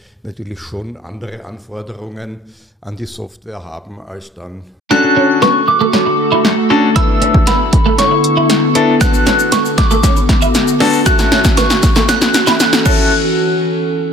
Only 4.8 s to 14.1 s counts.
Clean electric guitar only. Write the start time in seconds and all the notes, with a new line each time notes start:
4.91 D4
5.04 muted clean electric guitar stroke
5.16 C#4
5.42 B3
5.68 muted clean electric guitar stroke
5.81 A3
5.93 C#4
6.06 muted clean electric guitar stroke
6.32 E4
6.70 D4
6.96 E4
7.09 muted clean electric guitar stroke
7.22 C#4
7.47 B3
7.73 muted clean electric guitar stroke
7.86 A3
7.99 C#4
8.11 muted clean electric guitar stroke
8.37 E4
8.75 D4
9.01 B3
9.14 muted clean electric guitar stroke
9.27 C#4
9.52 B3
9.78 muted clean electric guitar stroke
9.91 A3
10.04 C#4
10.17 muted clean electric guitar stroke
10.42 E4
10.81 D4
11.06 F#4
11.19 muted clean electric guitar stroke
11.32 C#4
11.57 B3
11.83 muted clean electric guitar stroke
11.96 A3
12.09 C#4
12.21 muted clean electric guitar stroke
12.47 E4
12.86 C#4